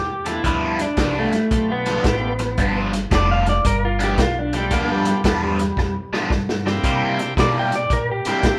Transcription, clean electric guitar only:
0.00 0.28 G4 loud
0.28 0.45 E4 medium
0.46 0.80 E4 medium
0.82 1.16 D4 medium
1.19 1.69 A3 medium
1.72 2.74 B3 medium
3.15 3.31 D5 medium
3.31 3.48 F5 medium
3.49 3.65 D5 medium
3.66 3.83 A#4 medium
3.85 4.01 F4 medium
4.03 4.19 G4 medium
4.22 4.39 F4 medium
4.39 4.55 D4 medium
4.57 4.73 G3 medium
4.73 4.90 A#3 medium
4.92 5.94 G3 loud
7.40 7.56 D5 medium
7.59 7.75 G5 medium
7.76 7.92 D5 medium
7.93 8.09 A#4 medium
8.11 8.27 G4 medium
8.29 8.45 G4 medium
8.46 8.58 G4 medium

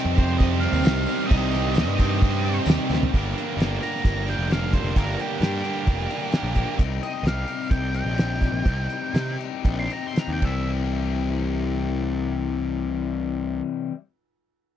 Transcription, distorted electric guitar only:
0.00 0.84 C3 medium
0.00 0.39 D#3 medium
0.00 0.18 G3 medium
0.00 0.16 C4 medium
0.00 0.15 G4 medium
0.15 0.85 G3 medium
0.15 0.85 C4 medium
0.15 0.87 G4 medium
0.84 1.29 C3 medium
0.84 1.30 D#3 medium
0.84 1.11 G3 loud
0.84 1.08 C4 loud
0.84 1.08 G4 loud
1.09 1.31 G3 medium
1.09 1.31 C4 medium
1.09 1.32 G4 medium
1.30 1.76 C3 medium
1.30 1.73 D#3 loud
1.30 1.53 G3 loud
1.30 1.51 C4 loud
1.30 1.51 G4 loud
1.52 1.73 G3 medium
1.52 1.74 C4 medium
1.52 1.76 G4 medium
1.74 2.20 D#3 medium
1.74 1.99 G3 medium
1.74 1.98 C4 medium
1.74 1.97 G4 medium
1.98 2.67 G3 medium
1.98 2.68 C4 medium
1.98 2.68 G4 medium
2.66 3.11 C3 medium
2.66 3.11 D#3 loud
2.66 2.91 G3 loud
2.66 2.89 C4 loud
2.66 2.87 G4 loud
2.88 3.11 G3 medium
2.88 3.11 C4 medium
2.88 3.10 G4 medium
3.11 3.56 G2 medium
3.11 3.56 D3 medium
3.11 3.36 G3 medium
3.11 3.36 A#3 medium
3.11 3.34 D4 medium
3.11 3.33 A#4 medium
3.34 3.58 G3 medium
3.34 3.58 A#3 medium
3.34 3.59 D4 medium
3.34 3.59 A#4 medium
3.57 4.28 G2 medium
3.57 4.03 D3 medium
3.57 3.84 G3 medium
3.57 3.83 A#3 medium
3.57 3.82 D4 medium
3.57 3.81 A#4 medium
3.81 4.03 G3 soft
3.81 4.03 A#3 medium
3.81 4.04 D4 medium
3.81 4.04 A#4 medium
4.03 4.28 G3 medium
4.03 4.27 A#3 medium
4.03 4.26 D4 medium
4.03 4.25 A#4 medium
4.27 4.73 G2 medium
4.27 4.73 D3 medium
4.27 4.48 G3 medium
4.27 4.49 A#3 medium
4.27 4.49 D4 medium
4.27 4.51 A#4 medium
4.49 4.75 G3 medium
4.49 4.73 A#3 medium
4.49 4.72 D4 medium
4.49 4.71 A#4 medium
4.72 4.95 G3 medium
4.72 4.96 A#3 medium
4.72 4.96 D4 medium
4.72 4.97 A#4 medium
4.95 5.39 G2 medium
4.95 5.39 D3 medium
4.95 5.19 G3 medium
4.95 5.18 A#3 medium
4.95 5.18 D4 medium
4.95 5.17 A#4 medium
5.18 5.40 G3 soft
5.18 5.41 A#3 soft
5.18 5.41 D4 medium
5.18 5.42 A#4 medium
5.40 5.86 G2 medium
5.40 5.86 D3 medium
5.40 5.66 G3 medium
5.40 5.65 A#3 medium
5.40 5.64 D4 medium
5.40 5.62 A#4 medium
5.64 5.86 G3 soft
5.64 5.87 A#3 medium
5.64 5.88 D4 medium
5.64 5.89 A#4 medium
5.87 6.11 G3 medium
5.87 6.10 A#3 medium
5.87 6.09 D4 medium
5.87 6.09 A#4 medium
6.10 6.56 G2 medium
6.10 6.57 D3 medium
6.10 6.31 G3 medium
6.10 6.33 A#3 medium
6.10 6.33 D4 medium
6.10 6.35 A#4 medium
6.33 6.56 G3 medium
6.33 6.56 A#3 medium
6.33 6.55 D4 medium
6.33 6.54 A#4 medium
6.55 6.78 G3 soft
6.55 6.77 A#3 medium
6.55 6.77 D4 medium
6.55 6.76 A#4 medium

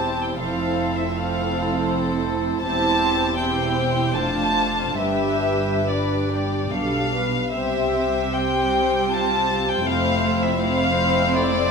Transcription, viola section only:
0.00 0.38 C4 soft
0.00 0.37 E4 soft
0.42 1.16 C4 soft
0.42 1.16 E4 soft
1.17 2.62 C4 soft
1.17 2.62 E4 soft
2.64 3.37 C4 soft
2.64 3.37 E4 soft
3.40 4.15 C4 soft
3.40 4.15 E4 soft
4.17 5.01 A3 soft
4.17 4.99 D4 soft
5.01 5.86 G3 soft
5.01 5.86 D4 soft
5.88 6.70 G3 soft
5.88 6.70 D4 soft
6.71 7.32 G3 soft
6.71 7.32 D4 soft
7.55 8.30 G3 soft
7.55 8.30 C4 soft
8.34 9.83 G3 soft
8.34 9.83 C4 soft
9.86 10.60 A3 medium
9.86 10.59 C4 medium
10.61 11.70 A3 medium
10.61 11.70 C4 medium

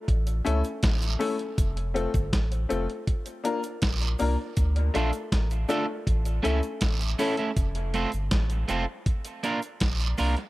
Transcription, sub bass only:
0.09 0.41 A1 loud
0.47 0.63 C#2 loud
0.84 1.16 A1 loud
1.59 2.08 F1 loud
2.15 2.31 G1 medium
2.33 2.66 A1 loud
2.71 2.87 F1 loud
3.83 4.15 A#1 medium
4.21 4.37 C2 medium
4.58 4.90 D2 medium
4.96 5.12 A#1 loud
5.33 5.65 A1 medium
6.07 6.40 A1 loud
6.45 6.61 C#2 loud
6.82 7.15 A1 medium
7.57 8.06 F1 loud
8.14 8.30 G1 medium
8.32 8.64 A1 loud
8.70 8.86 F1 loud
9.82 10.14 A#1 loud
10.20 10.36 C2 medium

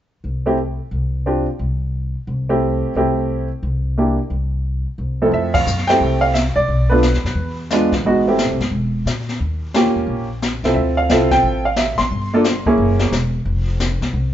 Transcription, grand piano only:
0.46 0.56 A3 medium
0.46 0.57 C4 soft
0.46 0.57 E4 soft
0.46 0.57 G4 medium
1.26 1.45 C4 soft
1.26 1.45 D4 soft
1.26 1.46 F4 soft
1.26 1.46 G4 soft
2.49 2.93 A3 medium
2.49 2.93 C4 soft
2.49 2.93 E4 soft
2.49 2.93 G4 medium
2.96 3.47 A3 soft
2.96 3.47 C4 soft
2.96 3.47 E4 soft
2.96 3.48 G4 medium
3.98 4.17 A#3 soft
3.98 4.17 D4 soft
3.98 4.17 E4 soft
3.98 4.17 G4 soft
5.22 5.65 F2 medium
5.22 5.65 A3 soft
5.22 5.65 C4 soft
5.22 5.65 E4 soft
5.22 5.65 A4 medium
5.34 5.54 E5 medium
5.54 5.86 F5 medium
5.87 6.33 A3 medium
5.87 6.33 C4 medium
5.87 6.33 E4 medium
5.87 6.33 G4 medium
5.87 6.20 G5 medium
6.21 6.35 F5 medium
6.34 6.39 E5 medium
6.56 6.88 D5 medium
6.90 7.02 A3 medium
6.90 7.02 B3 soft
6.90 7.02 D4 soft
6.90 7.02 F4 medium
6.90 7.54 B4 medium
7.72 7.91 G#3 medium
7.72 7.91 B3 soft
7.72 7.91 D4 medium
7.72 7.91 F4 medium
8.06 8.25 G#3 soft
8.06 8.25 B3 soft
8.06 8.25 D#4 soft
8.06 8.25 F#4 medium
8.27 8.56 A3 medium
8.27 8.57 C4 soft
8.27 8.57 E4 soft
8.27 8.57 G4 medium
9.76 10.26 A#3 medium
9.76 10.26 C#4 medium
9.76 10.26 F4 medium
9.76 10.26 G4 medium
10.65 11.08 C4 soft
10.65 11.08 E4 soft
10.65 11.08 F4 soft
10.65 11.08 A4 medium
10.74 10.79 E5 medium
10.97 11.29 F5 medium
11.11 11.61 C4 medium
11.11 11.61 E4 medium
11.11 11.62 F4 medium
11.11 11.62 A4 medium
11.32 11.63 G5 medium
11.65 11.78 F5 medium
11.77 11.99 E5 medium
11.98 12.96 C6 medium
12.34 12.44 A#3 medium
12.34 12.44 D4 medium
12.34 12.44 F4 medium
12.34 12.45 A4 medium
12.66 13.10 A#3 medium
12.66 13.10 C#4 medium
12.66 13.10 E4 medium
12.66 13.10 G#4 medium

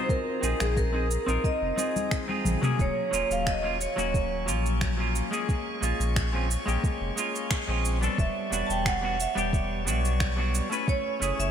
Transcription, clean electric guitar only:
0.00 0.38 C4 medium
0.00 0.39 D#4 medium
0.00 0.39 F4 medium
0.00 0.40 C5 medium
0.41 0.89 C4 medium
0.41 0.90 D#4 medium
0.41 0.90 F4 medium
0.41 0.91 G#4 medium
0.92 1.06 C4 medium
0.92 1.07 D#4 medium
0.92 1.08 G#4 loud
1.26 1.73 C4 medium
1.26 1.74 D#4 medium
1.26 1.74 F4 medium
1.26 1.75 A#4 medium
1.76 2.24 C4 medium
1.76 2.25 D#4 medium
1.76 2.25 F4 medium
1.76 2.26 G#4 medium
2.28 2.58 C4 medium
2.28 2.58 D#4 medium
2.28 2.59 F4 medium
2.28 2.59 G#4 medium
2.61 3.08 F#3 medium
2.61 3.09 A#3 medium
2.61 3.09 C#4 medium
2.61 3.09 G#4 loud
3.11 3.59 F#3 medium
3.11 3.59 A#3 medium
3.11 3.60 C#4 medium
3.11 3.60 F4 medium
3.62 3.76 F#3 medium
3.62 3.76 A#3 medium
3.62 3.77 C#4 medium
3.62 3.77 F4 loud
3.96 4.43 F#3 medium
3.96 4.43 A#3 medium
3.96 4.44 C#4 medium
3.96 4.44 F#4 loud
4.46 4.94 F#3 medium
4.46 4.94 A#3 medium
4.46 4.95 C#4 medium
4.46 4.95 F4 medium
4.97 5.27 F#3 medium
4.97 5.28 A#3 medium
4.97 5.28 C#4 medium
4.97 5.29 F4 medium
5.31 5.77 G#3 medium
5.31 5.78 A#3 medium
5.31 5.79 C#4 medium
5.31 5.79 G#4 loud
5.81 6.29 G#3 medium
5.81 6.29 A#3 medium
5.81 6.30 C#4 medium
5.81 6.30 F4 loud
6.32 6.46 G#3 medium
6.32 6.46 C4 medium
6.32 6.47 C#4 medium
6.32 6.47 F4 loud
6.66 7.12 G#3 medium
6.66 7.13 A#3 medium
6.66 7.13 C#4 medium
6.66 7.14 G4 loud
7.16 7.64 G#3 medium
7.16 7.64 A#3 medium
7.16 7.65 C#4 medium
7.16 7.65 F4 medium
7.67 7.97 G#3 medium
7.67 7.98 C4 medium
7.67 7.98 C#4 medium
7.67 7.99 F4 medium
8.01 8.47 G3 medium
8.01 8.48 B3 medium
8.01 8.48 D4 medium
8.01 8.49 A4 loud
8.50 8.98 G3 medium
8.50 8.99 B3 medium
8.50 8.99 D4 medium
8.50 9.00 F#4 medium
9.01 9.15 G3 medium
9.01 9.16 B3 medium
9.01 9.16 D4 medium
9.01 9.17 F#4 loud
9.35 9.82 G3 medium
9.35 9.83 B3 medium
9.35 9.83 D4 medium
9.35 9.84 G4 loud
9.85 10.33 G3 medium
9.85 10.34 B3 medium
9.85 10.34 D4 medium
9.85 10.35 F#4 medium
10.36 10.67 G3 medium
10.36 10.67 B3 medium
10.36 10.68 D4 medium
10.36 10.68 F#4 medium
10.70 11.17 A3 medium
10.70 11.17 C#4 medium
10.70 11.18 E4 medium
10.70 11.18 B4 loud
11.20 11.50 A3 medium
11.20 11.50 C#4 medium
11.20 11.50 E4 medium
11.20 11.50 G#4 medium

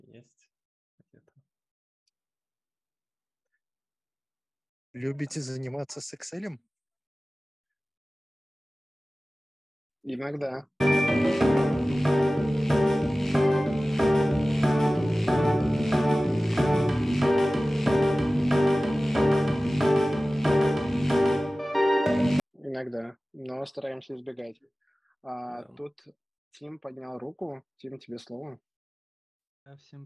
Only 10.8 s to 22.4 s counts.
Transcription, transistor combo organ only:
10.80 10.99 D4 medium
10.80 10.99 G4 medium
10.80 10.99 A#4 medium
11.40 11.63 D4 medium
11.40 11.63 G4 medium
11.40 11.64 A#4 medium
12.05 12.28 D4 medium
12.05 12.28 G4 medium
12.05 12.28 A#4 medium
12.70 12.93 D4 medium
12.70 12.93 G4 medium
12.70 12.93 A#4 medium
13.34 13.57 D4 medium
13.34 13.57 G4 medium
13.34 13.57 C5 medium
13.99 14.22 D4 medium
13.99 14.22 G4 medium
13.99 14.22 A#4 medium
14.63 14.86 D4 medium
14.63 14.86 F#4 medium
14.63 14.87 A4 medium
15.27 15.50 D4 medium
15.27 15.51 F#4 medium
15.27 15.51 A4 medium
15.92 16.15 D4 medium
15.92 16.15 F#4 medium
15.92 16.16 A4 medium
16.57 16.80 D4 medium
16.57 16.80 F#4 medium
16.57 16.81 A4 medium
17.22 17.45 D4 medium
17.22 17.45 G4 medium
17.22 17.45 A#4 medium
17.87 18.10 D4 medium
17.87 18.10 G4 medium
17.87 18.10 A#4 medium
18.51 18.74 D4 medium
18.51 18.74 G4 medium
18.51 18.74 A#4 medium
19.16 19.39 D4 medium
19.16 19.39 G4 medium
19.16 19.39 A#4 medium
19.81 20.03 D4 medium
19.81 20.03 G4 medium
19.81 20.04 A4 medium
20.45 20.68 D4 medium
20.45 20.68 G4 medium
20.45 20.68 A#4 loud
21.10 21.32 D4 medium
21.10 21.33 G4 medium
21.10 21.33 A#4 medium
21.59 21.74 D5 medium
21.74 21.97 D4 medium
21.74 21.97 G4 medium
21.74 21.97 A#4 medium
21.74 22.05 A#5 medium

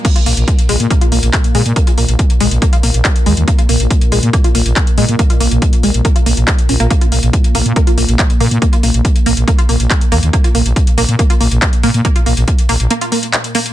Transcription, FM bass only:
0.26 0.33 A#1 medium
0.37 0.44 A#1 medium
0.69 0.76 A#1 loud
0.80 0.87 A#2 medium
1.12 1.19 A#1 medium
1.23 1.30 A#1 medium
1.55 1.62 A#2 medium
1.66 1.72 A#2 medium
1.98 2.05 A#1 medium
2.08 2.15 A#1 medium
2.40 2.47 A#1 medium
2.51 2.58 A#1 medium
2.83 2.90 A#1 medium
2.94 3.01 A#1 medium
3.26 3.33 D#2 medium
3.37 3.44 D#2 medium
3.69 3.76 A#1 loud
3.80 3.87 A#1 medium
4.12 4.19 A#1 medium
4.23 4.29 A#2 medium
4.55 4.62 A#1 loud
4.66 4.72 A#1 medium
4.98 5.05 A#2 medium
5.09 5.15 A#2 medium
5.41 5.47 A#1 medium
5.51 5.58 A#1 medium
5.83 5.90 A#1 medium
5.94 6.01 A#1 medium
6.26 6.33 A#1 loud
6.37 6.44 A#1 medium
6.69 6.76 A#1 loud
6.80 6.87 A#1 medium
7.12 7.19 A#1 medium
7.23 7.29 A#1 medium
7.55 7.62 A#1 medium
7.66 7.72 A#2 medium
7.98 8.05 A#1 medium
8.08 8.15 A#1 medium
8.40 8.47 A#2 medium
8.51 8.58 A#2 medium
8.83 8.90 A#1 medium
8.94 9.01 A#1 medium
9.26 9.33 A#1 loud
9.37 9.44 A#1 medium
9.69 9.76 A#1 loud
9.80 9.87 A#1 medium
10.12 10.19 D#2 medium
10.23 10.29 D#2 medium
10.55 10.62 A#1 medium
10.66 10.72 A#1 medium
10.98 11.05 A#1 loud
11.09 11.15 A#2 medium
11.41 11.47 A#1 medium
11.51 11.58 A#1 medium
11.83 11.90 A#2 medium
11.94 12.01 A#2 medium
12.26 12.33 A#1 medium
12.37 12.44 A#1 medium
12.69 12.76 A#1 loud
12.80 12.87 A#1 medium

